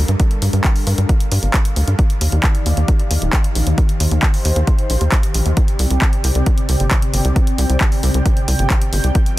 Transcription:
0.00 1.95 G3 medium
0.00 1.95 D4 medium
0.00 1.95 A4 medium
0.00 1.95 A#4 medium
0.00 5.53 F5 medium
0.08 0.15 G2 medium
0.08 closed hi-hat medium
0.20 kick loud
0.20 closed hi-hat medium
0.31 closed hi-hat medium
0.42 0.49 G2 medium
0.42 open hi-hat loud
0.53 0.60 G2 medium
0.53 closed hi-hat medium
0.64 kick loud
0.64 clap loud
0.64 closed hi-hat soft
0.76 open hi-hat medium
0.87 0.94 G2 loud
0.87 open hi-hat loud
0.98 1.05 G2 medium
0.98 closed hi-hat medium
1.09 kick loud
1.09 closed hi-hat medium
1.20 closed hi-hat medium
1.31 1.39 G2 loud
1.31 open hi-hat loud
1.43 1.50 G1 medium
1.43 closed hi-hat medium
1.54 kick loud
1.54 clap loud
1.54 closed hi-hat medium
1.65 closed hi-hat medium
1.76 1.83 D2 loud
1.76 open hi-hat loud
1.87 1.95 G2 medium
1.87 closed hi-hat medium
1.99 5.53 D#3 medium
1.99 5.53 D#4 medium
1.99 9.11 G4 medium
1.99 3.76 D5 medium
1.99 kick loud
1.99 closed hi-hat medium
2.10 closed hi-hat soft
2.21 2.28 D#2 medium
2.21 open hi-hat loud
2.32 2.39 D#2 medium
2.32 closed hi-hat medium
2.44 kick loud
2.44 clap loud
2.44 closed hi-hat soft
2.55 closed hi-hat soft
2.66 2.73 D#2 loud
2.66 open hi-hat loud
2.77 2.84 D#2 medium
2.77 closed hi-hat soft
2.88 kick loud
2.88 closed hi-hat medium
2.99 closed hi-hat soft
3.11 3.18 D#2 medium
3.11 open hi-hat loud
3.22 3.29 D#1 medium
3.22 closed hi-hat medium
3.33 kick loud
3.33 clap loud
3.33 closed hi-hat medium
3.44 closed hi-hat medium
3.55 3.62 A#1 medium
3.55 open hi-hat loud
3.67 3.74 D#2 medium
3.67 closed hi-hat medium
3.78 5.55 C5 medium
3.78 kick loud
3.78 closed hi-hat medium
3.89 closed hi-hat soft
4.00 4.07 D#2 loud
4.00 open hi-hat loud
4.11 4.18 D#2 medium
4.11 closed hi-hat soft
4.23 kick loud
4.23 clap loud
4.23 closed hi-hat soft
4.34 open hi-hat medium
4.45 4.52 D#2 loud
4.45 open hi-hat loud
4.56 4.63 D#2 medium
4.56 closed hi-hat soft
4.67 kick loud
4.67 closed hi-hat medium
4.79 closed hi-hat soft
4.90 4.97 A#1 medium
4.90 open hi-hat loud
5.01 5.08 D#2 medium
5.01 closed hi-hat soft
5.12 kick loud
5.12 clap loud
5.12 closed hi-hat medium
5.23 closed hi-hat medium
5.34 5.42 A#1 medium
5.34 open hi-hat loud
5.46 5.53 D#2 medium
5.46 closed hi-hat soft
5.57 9.12 C3 medium
5.57 9.12 C4 medium
5.57 9.12 D5 medium
5.57 9.38 G5 medium
5.57 kick loud
5.57 closed hi-hat medium
5.68 closed hi-hat soft
5.79 5.86 C2 loud
5.79 open hi-hat loud
5.91 5.98 C2 medium
5.91 closed hi-hat soft
6.02 kick loud
6.02 clap loud
6.02 closed hi-hat soft
6.13 closed hi-hat medium
6.24 6.31 C2 loud
6.24 open hi-hat loud
6.35 6.42 C2 medium
6.35 closed hi-hat soft
6.46 kick loud
6.46 closed hi-hat medium
6.58 closed hi-hat medium
6.69 6.76 C2 loud
6.69 open hi-hat medium
6.80 6.87 G1 medium
6.80 closed hi-hat soft
6.91 kick loud
6.91 clap loud
6.91 closed hi-hat medium
7.02 closed hi-hat medium
7.14 7.21 G1 medium
7.14 open hi-hat loud
7.25 7.32 C2 medium
7.25 closed hi-hat medium
7.36 kick loud
7.36 closed hi-hat medium
7.47 closed hi-hat medium
7.58 7.65 C2 medium
7.58 open hi-hat loud
7.70 7.77 C2 medium
7.70 closed hi-hat medium
7.81 kick loud
7.81 clap loud
7.81 closed hi-hat soft
7.92 open hi-hat medium
8.03 8.10 C2 loud
8.03 open hi-hat loud
8.14 8.21 C2 medium
8.14 closed hi-hat soft
8.26 kick loud
8.26 closed hi-hat medium
8.37 closed hi-hat medium
8.48 8.55 C2 medium
8.48 open hi-hat loud
8.59 8.66 G1 medium
8.59 closed hi-hat medium
8.70 kick loud
8.70 clap loud
8.70 closed hi-hat medium
8.82 closed hi-hat medium
8.93 9.00 G1 loud
8.93 open hi-hat loud
9.04 9.11 C2 medium
9.04 closed hi-hat medium
9.15 9.38 F3 medium
9.15 9.38 C4 medium
9.15 9.38 A4 medium
9.15 9.38 D#5 medium
9.15 kick loud
9.15 closed hi-hat medium
9.26 closed hi-hat medium

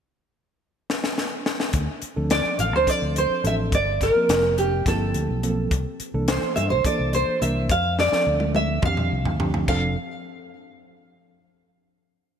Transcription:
0.90 snare medium
1.04 snare medium
1.18 snare medium
1.46 snare medium
1.60 snare medium
1.73 1.87 D2 medium
1.73 kick medium
1.73 closed hi-hat medium
2.02 muted fingered electric bass stroke soft
2.02 closed hi-hat soft
2.16 2.43 D2 medium
2.16 2.83 F3 medium
2.16 2.83 C4 medium
2.16 2.83 D4 medium
2.16 2.83 A4 medium
2.30 2.59 D5 medium
2.30 snare medium
2.30 closed hi-hat medium
2.45 muted fingered electric bass stroke soft
2.59 2.73 A1 medium
2.59 2.73 F5 medium
2.59 closed hi-hat medium
2.73 2.86 D2 medium
2.73 2.90 C5 medium
2.87 3.41 F3 medium
2.87 3.41 C4 medium
2.87 3.41 D4 medium
2.87 3.41 A4 medium
2.87 3.18 D5 loud
2.87 muted fingered electric bass stroke soft
2.87 kick medium
2.87 closed hi-hat medium
3.02 3.28 D2 medium
3.16 3.46 C5 medium
3.16 closed hi-hat medium
3.30 muted fingered electric bass stroke soft
3.44 3.70 A1 medium
3.44 3.73 F3 medium
3.44 3.73 C4 medium
3.44 3.73 D4 medium
3.44 3.73 A4 medium
3.44 3.54 E5 medium
3.44 closed hi-hat medium
3.72 4.11 G1 medium
3.72 4.03 D5 medium
3.72 kick medium
3.72 closed hi-hat medium
4.01 4.58 A#4 medium
4.01 kick medium
4.01 snare soft
4.01 closed hi-hat soft
4.15 4.82 F3 medium
4.15 4.82 A#3 medium
4.15 4.82 C4 medium
4.15 4.82 A#4 medium
4.15 muted fingered electric bass stroke soft
4.29 4.82 F1 medium
4.29 snare medium
4.29 closed hi-hat medium
4.58 4.84 G4 medium
4.58 closed hi-hat medium
4.86 5.12 G1 medium
4.86 5.40 F3 medium
4.86 5.40 A#3 medium
4.86 5.40 C4 medium
4.86 5.40 E4 medium
4.86 5.47 A4 medium
4.86 kick medium
4.86 snare soft
4.86 closed hi-hat medium
5.14 5.27 D2 medium
5.14 closed hi-hat soft
5.29 5.67 B1 medium
5.43 5.72 F3 medium
5.43 5.71 A#3 medium
5.43 5.72 C4 medium
5.43 5.72 A4 medium
5.43 closed hi-hat medium
5.71 5.84 C2 loud
5.71 kick medium
5.71 closed hi-hat medium
6.00 muted fingered electric bass stroke soft
6.00 closed hi-hat soft
6.14 6.39 C2 medium
6.14 6.80 E3 medium
6.14 6.81 A#3 medium
6.14 6.80 D4 medium
6.14 6.81 A4 medium
6.28 6.55 C5 medium
6.28 snare loud
6.28 closed hi-hat medium
6.43 muted fingered electric bass stroke soft
6.56 6.72 G2 loud
6.56 6.70 E5 medium
6.56 closed hi-hat medium
6.70 6.84 C2 medium
6.70 6.85 C5 medium
6.85 7.38 E3 medium
6.85 7.38 A#3 medium
6.85 7.38 D4 medium
6.85 7.38 A4 medium
6.85 7.14 D5 medium
6.85 muted fingered electric bass stroke soft
6.85 kick medium
6.85 closed hi-hat medium
6.99 7.25 C2 medium
7.13 7.40 C5 medium
7.13 closed hi-hat medium
7.28 muted fingered electric bass stroke soft
7.41 7.67 C2 medium
7.41 7.70 E3 medium
7.41 7.70 A#3 medium
7.41 7.70 D4 medium
7.41 7.70 A#4 medium
7.41 7.71 E5 medium
7.41 closed hi-hat medium
7.69 8.08 F2 medium
7.69 7.99 F5 medium
7.69 kick medium
7.69 closed hi-hat medium
7.99 8.55 D5 medium
7.99 snare medium
8.12 8.79 F3 medium
8.12 8.79 C4 medium
8.12 8.79 D4 medium
8.12 8.79 A4 medium
8.12 muted fingered electric bass stroke soft
8.12 snare soft
8.27 8.79 D2 medium
8.40 high tom medium
8.55 8.84 E5 medium
8.55 high tom medium
8.82 9.09 F2 medium
8.82 9.36 F3 medium
8.82 9.36 C4 medium
8.82 9.36 D4 medium
8.82 9.36 G4 medium
8.82 9.44 F5 medium
8.82 kick loud
8.82 mid tom medium
8.97 mid tom medium
9.12 9.24 C2 medium
9.25 9.64 D2 medium
9.25 floor tom medium
9.39 9.67 F3 medium
9.39 9.67 C4 medium
9.39 9.67 D4 medium
9.39 9.68 G4 medium
9.39 floor tom medium
9.54 floor tom medium
9.68 9.95 F1 medium
9.68 9.95 F3 medium
9.68 9.95 C4 medium
9.68 9.95 D4 medium
9.68 9.95 A4 medium
9.68 9.95 F5 medium
9.68 kick medium
9.68 crash medium

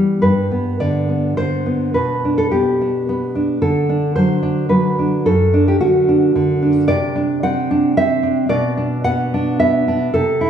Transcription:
0.00 0.19 E3 soft
0.00 0.22 G3 soft
0.00 0.22 B3 soft
0.22 1.92 G2 soft
0.22 0.78 B4 medium
0.51 1.08 B3 soft
0.80 1.36 D3 soft
0.80 1.36 D5 medium
1.09 1.65 B3 soft
1.37 1.96 D3 soft
1.37 1.93 C5 medium
1.66 1.95 B3 soft
1.94 3.58 B2 soft
1.94 2.36 B4 medium
2.25 2.80 D4 soft
2.38 2.51 A4 medium
2.51 3.08 B3 soft
2.51 3.58 G4 medium
2.81 3.34 D4 soft
3.09 3.63 B3 soft
3.35 3.62 D4 soft
3.62 5.23 D3 soft
3.62 4.15 A4 medium
3.89 4.41 D4 soft
4.16 4.69 F#3 soft
4.16 4.69 C5 medium
4.43 4.98 D4 soft
4.69 5.26 F#3 soft
4.69 5.23 B4 medium
4.99 5.27 D4 soft
5.26 6.84 F#2 medium
5.26 5.66 A4 medium
5.54 6.07 D4 medium
5.68 5.80 G4 medium
5.81 6.34 D3 soft
5.81 6.84 F#4 medium
6.09 6.61 D4 medium
6.35 6.89 D3 soft
6.62 6.89 D4 soft
6.88 8.47 C3 medium
6.88 7.40 D5 medium
7.16 7.70 D4 medium
7.43 7.97 C4 medium
7.43 7.96 F#5 medium
7.71 8.22 D4 medium
7.97 8.51 C4 medium
7.97 8.48 E5 medium
8.23 8.50 D4 medium
8.49 10.10 B2 medium
8.49 9.03 D5 medium
8.77 9.33 D4 medium
9.04 9.60 B3 medium
9.04 9.58 F#5 loud
9.34 9.87 D4 medium
9.60 10.13 B3 medium
9.60 10.11 E5 medium
9.88 10.14 D4 medium
10.14 10.50 C3 medium
10.14 10.50 A4 medium
10.41 10.50 E4 medium

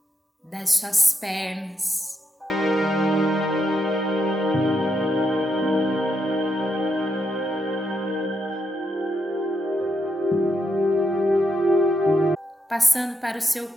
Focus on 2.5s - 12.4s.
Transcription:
2.50 2.97 G3 medium
2.50 8.28 G3 medium
2.50 10.55 D#4 medium
2.50 9.78 A#4 medium
2.50 10.81 C5 medium
2.50 8.31 G5 medium
2.80 4.71 D#3 medium
4.54 7.41 C3 medium
4.75 5.79 D#4 medium
5.61 8.46 C4 medium
8.65 12.36 F4 medium
8.87 12.36 G4 medium
9.39 12.36 D#5 medium
9.80 12.36 C5 soft
10.31 12.23 G3 medium
12.06 12.36 D#3 medium

